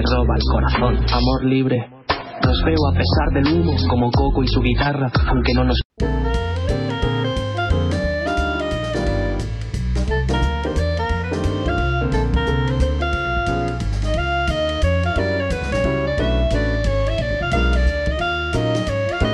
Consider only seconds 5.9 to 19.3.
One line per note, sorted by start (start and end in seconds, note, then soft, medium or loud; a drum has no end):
6.00 6.33 A#1 medium
6.00 6.21 D3 soft
6.00 6.20 A3 medium
6.00 6.21 A#3 soft
6.00 6.21 C4 soft
6.00 6.21 A4 medium
6.00 6.22 A4 medium
6.00 kick soft
6.00 ride soft
6.22 6.56 A#3 medium
6.22 6.58 A#4 medium
6.34 6.67 F2 medium
6.34 kick soft
6.34 hi-hat pedal soft
6.34 ride medium
6.55 6.68 C4 medium
6.55 6.69 C5 medium
6.55 ride soft
6.66 7.01 A2 medium
6.66 6.88 D3 soft
6.66 6.89 A#3 soft
6.66 6.89 C4 soft
6.66 6.90 D4 medium
6.66 6.88 G4 soft
6.66 6.91 D5 medium
6.66 kick soft
6.66 hi-hat pedal soft
6.66 ride soft
6.89 7.21 A#3 medium
6.89 7.24 A#4 medium
6.89 ride soft
7.02 7.35 A#2 medium
7.02 7.22 D3 soft
7.02 7.22 A#3 soft
7.02 7.22 C4 soft
7.02 7.22 G#4 medium
7.02 kick soft
7.02 ride soft
7.22 7.54 C4 medium
7.22 7.56 C5 medium
7.36 7.69 G#2 medium
7.36 kick soft
7.36 hi-hat pedal soft
7.36 ride medium
7.54 7.67 F4 medium
7.54 7.69 F5 medium
7.54 ride soft
7.68 8.03 F2 medium
7.68 7.90 D3 medium
7.68 7.92 C4 medium
7.68 7.94 C5 medium
7.68 kick soft
7.68 ride soft
7.72 7.91 A#3 soft
7.72 7.90 C4 soft
7.72 7.90 G#4 medium
7.90 8.25 D4 medium
7.90 8.28 D5 medium
7.90 snare medium
7.90 ride medium
8.03 8.36 D#2 medium
8.23 8.70 G3 medium
8.23 8.69 D4 medium
8.23 8.69 D#4 medium
8.23 8.58 F4 medium
8.23 8.70 F4 medium
8.23 8.62 F5 medium
8.23 snare soft
8.37 8.70 D2 medium
8.37 kick soft
8.37 hi-hat pedal soft
8.37 ride soft
8.57 8.93 D#4 medium
8.57 8.95 D#5 medium
8.57 ride soft
8.71 9.05 A#1 medium
8.71 kick soft
8.71 hi-hat pedal soft
8.71 ride soft
8.83 snare soft
8.92 9.38 D#3 medium
8.92 9.38 G3 soft
8.92 9.38 B3 soft
8.92 9.39 D4 medium
8.92 9.38 F4 medium
8.92 9.40 D5 medium
8.92 snare soft
8.92 ride soft
9.05 9.38 G1 medium
9.05 kick soft
9.05 ride soft
9.39 9.72 A1 medium
9.39 kick soft
9.39 hi-hat pedal soft
9.39 ride soft
9.61 ride soft
9.74 10.07 B1 medium
9.74 kick soft
9.74 hi-hat pedal medium
9.74 ride soft
9.95 snare soft
9.95 ride soft
10.07 10.41 C2 medium
10.07 10.17 A3 medium
10.07 10.20 A4 medium
10.07 kick soft
10.07 ride soft
10.28 10.41 D#3 medium
10.28 10.65 A#3 medium
10.28 10.41 A#3 soft
10.28 10.40 D4 medium
10.28 10.41 F4 medium
10.28 snare medium
10.28 ride medium
10.33 10.68 A#4 medium
10.42 10.75 D2 medium
10.42 hi-hat pedal medium
10.63 10.75 D#3 medium
10.63 10.75 A#3 soft
10.63 10.77 C4 medium
10.63 10.75 D4 soft
10.63 10.75 G4 medium
10.63 10.80 C5 medium
10.63 ride soft
10.76 11.09 E2 medium
10.76 10.96 D4 medium
10.76 10.98 D5 medium
10.76 kick soft
10.76 hi-hat pedal soft
10.76 ride medium
10.96 11.20 A#3 medium
10.96 11.21 A#4 medium
10.96 ride soft
11.09 11.42 F2 medium
11.09 kick soft
11.09 ride soft
11.22 11.32 B3 soft
11.22 11.36 B4 medium
11.31 11.75 D#3 medium
11.31 11.75 A3 medium
11.31 11.66 C4 medium
11.31 11.75 D4 medium
11.31 11.75 G4 medium
11.31 11.70 C5 medium
11.31 snare soft
11.44 11.77 G2 medium
11.44 kick soft
11.44 hi-hat pedal soft
11.44 ride medium
11.64 11.99 F4 medium
11.64 kick soft
11.64 ride soft
11.69 12.01 F5 medium
11.78 12.10 C2 medium
11.78 kick soft
11.78 ride soft
12.01 12.44 D3 medium
12.01 12.44 A#3 medium
12.01 12.44 C4 medium
12.01 12.44 C5 medium
12.12 12.45 A#1 medium
12.12 12.22 A3 medium
12.12 12.23 A4 medium
12.12 kick soft
12.12 snare soft
12.12 ride soft
12.33 12.68 A#3 medium
12.33 12.72 A#4 medium
12.33 kick medium
12.33 ride medium
12.46 12.79 C2 medium
12.46 12.98 D3 medium
12.46 12.98 A#3 soft
12.46 12.98 C4 medium
12.46 12.98 A4 medium
12.46 hi-hat pedal soft
12.66 12.77 C4 medium
12.66 12.81 C5 medium
12.66 ride soft
12.78 13.12 D2 medium
12.78 12.99 C4 medium
12.78 kick soft
12.78 hi-hat pedal soft
12.78 ride soft
12.82 13.01 C5 medium
13.00 13.76 F4 medium
13.00 13.77 F5 medium
13.00 ride soft
13.13 13.25 C#2 medium
13.13 kick soft
13.13 ride soft
13.25 13.36 B1 soft
13.36 13.46 G#1 medium
13.46 13.80 B1 medium
13.46 13.67 F3 medium
13.46 13.67 B3 soft
13.46 13.67 C#4 soft
13.46 13.67 G#4 medium
13.46 kick soft
13.46 hi-hat pedal soft
13.46 ride medium
13.68 ride soft
13.80 14.14 G#1 medium
13.80 kick soft
13.80 hi-hat pedal soft
13.80 ride medium
13.92 snare soft
14.02 14.18 D#4 medium
14.02 14.19 D#5 medium
14.02 snare soft
14.02 ride soft
14.13 14.47 C#2 medium
14.13 14.51 F4 medium
14.13 kick soft
14.13 ride medium
14.18 14.52 F5 medium
14.47 14.81 D#2 medium
14.47 14.83 D#4 medium
14.47 14.83 D#5 medium
14.47 kick soft
14.47 hi-hat pedal medium
14.47 ride medium
14.69 ride soft
14.82 15.15 F2 medium
14.82 15.03 C#4 medium
14.82 15.03 C#5 medium
14.82 kick soft
14.82 hi-hat pedal soft
14.82 ride medium
15.03 15.17 F4 medium
15.03 15.20 F5 medium
15.03 ride soft
15.15 15.49 F#2 medium
15.15 15.36 G3 medium
15.15 15.36 C#4 soft
15.15 15.39 D4 medium
15.15 15.36 E4 soft
15.15 15.36 F#4 soft
15.15 15.36 A#4 medium
15.15 15.42 D5 medium
15.15 kick soft
15.15 ride medium
15.38 15.52 C#4 medium
15.38 15.53 C#5 medium
15.50 15.61 E2 medium
15.50 15.72 B3 medium
15.50 15.71 B4 medium
15.50 kick soft
15.50 hi-hat pedal medium
15.50 ride medium
15.61 15.71 C#2 medium
15.61 snare soft
15.71 15.82 A#1 medium
15.71 16.04 C#4 medium
15.71 16.03 C#5 medium
15.71 snare soft
15.71 ride soft
15.84 16.17 C#2 medium
15.84 16.04 G3 medium
15.84 16.04 C#4 medium
15.84 16.04 E4 medium
15.84 16.04 F#4 medium
15.84 16.04 C#5 medium
15.84 kick soft
15.84 ride medium
16.06 16.17 D4 medium
16.06 16.18 D5 medium
16.17 16.50 B1 medium
16.17 16.38 A3 medium
16.17 16.38 C#4 medium
16.17 16.38 D4 medium
16.17 16.49 E4 medium
16.17 16.38 F#4 medium
16.17 16.38 B4 medium
16.17 16.50 E5 medium
16.17 kick soft
16.17 ride medium
16.50 16.84 A1 medium
16.50 16.71 A3 medium
16.50 16.72 C#4 soft
16.50 16.85 D4 medium
16.50 16.71 D4 medium
16.50 16.72 F#4 soft
16.50 16.72 B4 medium
16.50 kick soft
16.50 hi-hat pedal medium
16.50 ride medium
16.55 16.89 D5 medium
16.83 17.18 G#1 medium
16.83 17.08 C#4 medium
16.83 17.10 C#5 medium
16.83 kick soft
16.83 hi-hat pedal soft
16.83 ride medium
17.06 17.20 E4 medium
17.06 17.23 E5 medium
17.06 ride soft
17.18 17.30 A#1 medium
17.18 17.39 D4 medium
17.18 17.42 D5 medium
17.18 kick soft
17.18 ride medium
17.30 17.40 G#1 medium
17.40 17.51 F1 medium
17.40 17.51 F4 medium
17.40 17.53 F5 medium
17.51 17.85 B1 medium
17.51 17.73 G#3 medium
17.51 17.72 B3 medium
17.51 17.73 D4 soft
17.51 17.74 F4 medium
17.51 17.73 F4 soft
17.51 17.73 A#4 medium
17.51 17.77 F5 medium
17.51 kick soft
17.51 hi-hat pedal soft
17.51 ride medium
17.73 18.08 D4 medium
17.73 18.13 D5 medium
17.73 ride medium
17.85 18.19 D2 medium
17.85 kick soft
17.85 hi-hat pedal medium
18.06 18.17 D#4 medium
18.06 kick soft
18.06 ride soft
18.12 18.20 D#5 medium
18.18 18.52 D#2 medium
18.18 18.54 F4 medium
18.18 18.58 F5 medium
18.18 kick soft
18.18 ride medium
18.53 18.86 A#2 medium
18.53 18.73 F#3 medium
18.53 18.73 C#4 soft
18.53 18.89 D#4 medium
18.53 18.73 D#4 soft
18.53 18.74 F4 soft
18.53 18.73 A#4 medium
18.53 18.91 D#5 medium
18.53 kick soft
18.53 hi-hat pedal medium
18.53 ride medium
18.75 snare medium
18.75 ride soft
18.87 19.07 G#2 medium
18.87 19.10 C#4 medium
18.87 19.14 C#5 medium
18.87 kick soft
18.87 hi-hat pedal medium
18.87 ride medium
19.08 19.19 F4 medium
19.08 muted upright bass stroke soft
19.08 ride soft
19.12 19.23 F5 medium
19.20 19.34 A2 medium
19.20 19.34 A3 medium
19.20 19.34 C#4 medium
19.20 19.34 D#4 medium
19.20 19.34 F#4 medium
19.20 19.34 G4 medium
19.20 19.34 B4 medium
19.20 kick soft
19.20 ride medium
19.24 19.34 D#5 medium